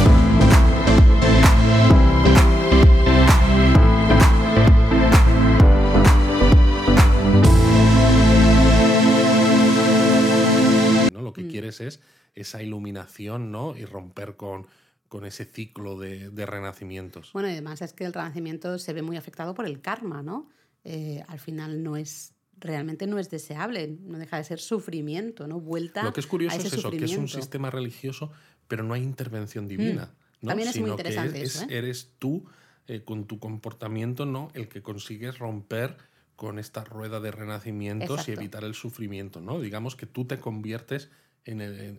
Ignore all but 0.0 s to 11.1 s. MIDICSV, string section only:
0, 0, Header, 1, 2, 480
1, 0, Start_track
1, 0, Key_signature, 0, "minor"
1, 0, Tempo, 461538
1, 62, Time_signature, 4, 2, 24, 8
1, 11533, End_track
2, 0, Start_track
2, 0, Title_t, "String section"
2, 0, Program_c, 0, 48
2, 61, Note_on_c, 0, 84, 92
2, 62, Note_on_c, 0, 69, 79
2, 62, Note_on_c, 0, 72, 72
2, 62, Note_on_c, 0, 76, 74
2, 1963, Note_off_c, 0, 69, 0
2, 1963, Note_off_c, 0, 72, 0
2, 1963, Note_off_c, 0, 76, 0
2, 1985, Note_on_c, 0, 67, 77
2, 1985, Note_on_c, 0, 72, 74
2, 1985, Note_on_c, 0, 76, 72
2, 3884, Note_off_c, 0, 67, 0
2, 3884, Note_off_c, 0, 72, 0
2, 3901, Note_on_c, 0, 69, 79
2, 3902, Note_on_c, 0, 72, 72
2, 5780, Note_off_c, 0, 84, 0
2, 5785, Note_off_c, 0, 76, 0
2, 5803, Note_off_c, 0, 69, 0
2, 5803, Note_off_c, 0, 72, 0
2, 5823, Note_on_c, 0, 67, 77
2, 5823, Note_on_c, 0, 83, 86
2, 5824, Note_on_c, 0, 71, 73
2, 5824, Note_on_c, 0, 74, 73
2, 7724, Note_off_c, 0, 67, 0
2, 7724, Note_off_c, 0, 71, 0
2, 7724, Note_off_c, 0, 74, 0
2, 7724, Note_off_c, 0, 83, 0
2, 7745, Note_on_c, 0, 69, 71
2, 7745, Note_on_c, 0, 72, 72
2, 7745, Note_on_c, 0, 76, 86
2, 7746, Note_on_c, 0, 57, 75
2, 11533, Note_off_c, 0, 57, 0
2, 11533, Note_off_c, 0, 69, 0
2, 11533, Note_off_c, 0, 72, 0
2, 11533, Note_off_c, 0, 76, 0
2, 11533, End_track
0, 0, End_of_file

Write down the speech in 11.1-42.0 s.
¿no? Lo Mm. que quieres es esa iluminación, ¿no? Y romper con, con ese ciclo de, de renacimientos. Bueno, y además es que el renacimiento se ve muy afectado por el karma, ¿no? Eh, al final no es realmente no es deseable, no deja de ser sufrimiento, ¿no? Vuelta Lo que es curioso a ese es eso, que es un sistema religioso, pero no hay intervención divina. ¿no? También es muy que interesante es- eso, ¿eh? eres tú, eh, con tu comportamiento, ¿no? El que consigues romper con esta rueda de renacimientos y evitar el sufrimiento, ¿no? Digamos que tú te conviertes en, el- en-